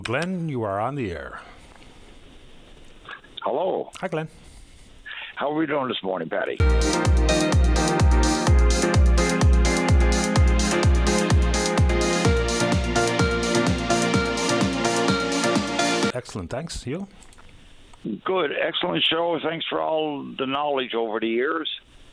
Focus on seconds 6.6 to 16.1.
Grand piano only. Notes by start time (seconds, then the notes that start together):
Already playing: F3 A#3 D#4
6.60 G4
6.93 F3 A#3 D#4 C5
7.28 F3 A#3 D#4 G4
7.75 F3 A#3 D#4 G4
8.11 F3 A#3 D#4 G4
8.46 F3 G#3 C4 G#4
8.81 F3 G#3 C4 C5
9.17 F3 G#3 C4 G#4
9.64 F3 G#3 C4 G#4
10.00 F3 G#3 C4 G#4
10.35 F3 G#3 C4 G#4
10.71 F3 G#3 C4 C5
11.06 F3 G#3 C4 G#4
11.53 F3 G#3 C4 G#4
11.89 F3 G#3 C4 G#4
12.24 A#2 F3 A#3 D4 A#4
12.60 A#2 F3 A#3 D4 D5
12.95 A#2 F3 A#3 D4 A#4
13.19 A#2 F3 A#3 D4 A#4
13.54 A#2 F3 A#3 D4 D5
13.90 A#2 F3 A#3 D4 A#4
14.13 A#2 F3 A#3 D4 A#4
14.48 A#2 F3 A#3 D4 D5
14.84 A#2 F3 A#3 D4 A#4
15.07 A#2 F3 A#3 D4 A#4
15.43 A#2 F3 A#3 D4 D5
15.79 A#2 F3 A#3 D4 A#4
16.02 A#2 F3 A#3 D4 A#4